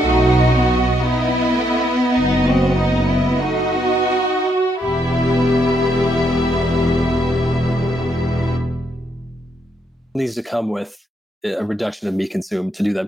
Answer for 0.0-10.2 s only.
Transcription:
0.02 0.88 B1 medium
0.02 0.26 A3 soft
0.02 0.53 D#4 medium
0.02 1.04 F#4 medium
0.02 4.45 D#5 soft
0.28 0.53 B3 soft
0.52 3.40 B3 medium
0.52 0.78 D#4 soft
0.77 1.04 F#4 soft
1.04 1.31 D#4 soft
1.04 2.16 E4 medium
1.31 1.58 B3 soft
1.59 1.87 A3 soft
1.86 2.15 B3 soft
2.16 3.18 F#1 medium
2.16 2.45 D#4 medium
2.16 2.44 D#4 soft
2.45 2.77 C4 medium
2.45 2.75 F#4 soft
2.76 3.07 D#4 soft
2.76 3.07 D#4 medium
3.08 3.41 B3 soft
3.08 3.41 E4 medium
3.40 3.75 A3 soft
3.40 4.11 D#4 soft
3.40 4.83 F#4 medium
3.75 4.11 B3 soft
4.12 4.48 D#4 soft
4.49 4.84 F#4 soft
4.84 8.50 E1 soft
4.84 8.50 E2 soft
4.84 8.51 B3 soft
4.84 8.51 E4 soft
4.84 8.51 G4 soft
4.84 8.50 E5 soft

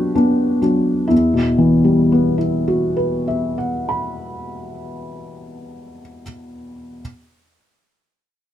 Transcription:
0.00 0.62 F#3 soft
0.00 0.15 B3 soft
0.00 0.15 D4 soft
0.00 0.63 F#4 soft
0.00 1.14 G4 soft
0.15 0.59 B3 soft
0.15 0.59 D4 soft
0.62 1.06 F#3 soft
0.62 1.06 D4 soft
1.08 6.01 E2 soft
1.08 2.36 E4 soft
1.34 6.22 B2 soft
1.58 6.22 E3 soft
1.84 6.22 G3 soft
2.12 6.22 B3 soft
2.38 6.22 E4 soft
2.68 6.22 F#4 soft
2.97 6.22 B4 soft
3.28 6.23 E5 soft
3.58 6.22 F#5 soft
3.89 6.22 B5 soft

